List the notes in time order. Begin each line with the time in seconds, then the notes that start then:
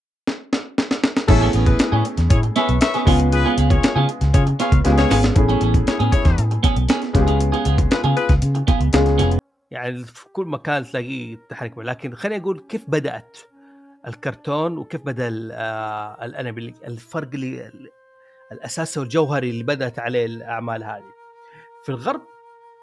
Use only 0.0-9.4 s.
0.27 snare
0.53 snare
0.78 snare
0.91 snare
1.04 snare
1.17 snare
1.27 A1 A3 B3 C#4 E4 G#4 A4, muted clean electric guitar stroke, kick, crash
1.41 B3 C#4 G#4
1.53 A1 B3 C#4 G#4, closed hi-hat
1.66 E4 G#4 B4, muted clean electric guitar stroke, kick, closed hi-hat
1.79 muted fingered electric bass stroke, muted clean electric guitar stroke, snare, closed hi-hat
1.92 A2 B3 C#4 G#4
2.05 muted clean electric guitar stroke, closed hi-hat
2.17 E2, muted clean electric guitar stroke, snare, closed hi-hat
2.30 A2 E4 G#4 C#5, kick, closed hi-hat
2.43 muted clean electric guitar stroke, closed hi-hat
2.56 B3 C#4 G#4 B4 C#5 E5, snare, closed hi-hat
2.69 B1, muted clean electric guitar stroke, closed hi-hat
2.81 B4 C#5 E5, muted clean electric guitar stroke, snare, closed hi-hat
2.94 B3 C#4 G#4, snare, closed hi-hat
3.05 C#2 G#3 B3 C#4 F4 G#4, kick, snare, open hi-hat
3.20 muted clean electric guitar stroke, closed hi-hat
3.32 F4 G#4 B4, muted clean electric guitar stroke, closed hi-hat
3.45 B3 F4 G#4
3.58 C#2 B3 F4 G#4, closed hi-hat
3.70 F4 G#4 C#5, muted clean electric guitar stroke, kick, closed hi-hat
3.83 muted clean electric guitar stroke, snare, closed hi-hat
3.96 C#3 B3 F4 G#4
4.09 muted clean electric guitar stroke, closed hi-hat
4.21 C#2, muted clean electric guitar stroke, snare, closed hi-hat
4.34 C#3 F4 G#4 C#5, muted clean electric guitar stroke, kick, closed hi-hat
4.47 muted clean electric guitar stroke, closed hi-hat
4.60 B3 F4 G#4 B4 C#5 F5, snare, closed hi-hat
4.72 C#2, muted clean electric guitar stroke, kick, closed hi-hat
4.84 C#2 G#3 B3 C#4 F4 G4, snare, closed hi-hat
4.92 G#4
4.98 F4 G#4 C#5, muted clean electric guitar stroke, snare, closed hi-hat
5.11 G#1 B3 F4 G#4, snare, open hi-hat
5.23 muted clean electric guitar stroke, snare, closed hi-hat
5.35 A1 A3 B3 C#4 E4 G#4, muted clean electric guitar stroke, kick, closed hi-hat
5.49 B3 C#4 G#4, closed hi-hat
5.61 A1 B3 C#4 G#4, closed hi-hat
5.74 muted clean electric guitar stroke, kick, closed hi-hat
5.87 E4 G#4 C#5, muted clean electric guitar stroke, muted fingered electric bass stroke, snare, closed hi-hat
5.99 A2 B3 C#4 G#4, closed hi-hat
6.12 E4 G#4 C#5, muted clean electric guitar stroke, kick, closed hi-hat
6.25 E2, muted clean electric guitar stroke, kick, snare, closed hi-hat
6.38 A2, closed hi-hat
6.51 muted clean electric guitar stroke, closed hi-hat
6.63 B3 C#4 G#4, kick, closed hi-hat
6.76 B1, muted clean electric guitar stroke, closed hi-hat
6.89 B3 C#4 G#4, snare, closed hi-hat
7.02 muted clean electric guitar stroke, snare, closed hi-hat
7.13 C#2 G#3 B3 C#4 F4 G4, muted clean electric guitar stroke, kick, snare, closed hi-hat
7.22 G#4
7.27 B3 F4 G#4, closed hi-hat
7.40 muted clean electric guitar stroke, closed hi-hat
7.52 B3 F4 G#4, closed hi-hat
7.65 C#2 B3 F4 G#4, closed hi-hat
7.78 muted clean electric guitar stroke, kick, closed hi-hat
7.91 F4 G#4 B4, muted clean electric guitar stroke, muted fingered electric bass stroke, snare, closed hi-hat
8.04 C#3 B3 F4 G#4, closed hi-hat
8.17 F4 G#4 B4, muted clean electric guitar stroke, closed hi-hat
8.29 C#2, muted clean electric guitar stroke, kick, snare, closed hi-hat
8.42 C#3, closed hi-hat
8.55 muted clean electric guitar stroke, closed hi-hat
8.67 B3 F4 G#4, kick, closed hi-hat
8.80 C#2, muted clean electric guitar stroke, closed hi-hat
8.93 C#2 G#3 B3 C#4 F4 G#4, snare, closed hi-hat
9.06 muted clean electric guitar stroke, snare, closed hi-hat
9.18 F1 B3 F4 G#4, snare, closed hi-hat
9.31 muted clean electric guitar stroke, closed hi-hat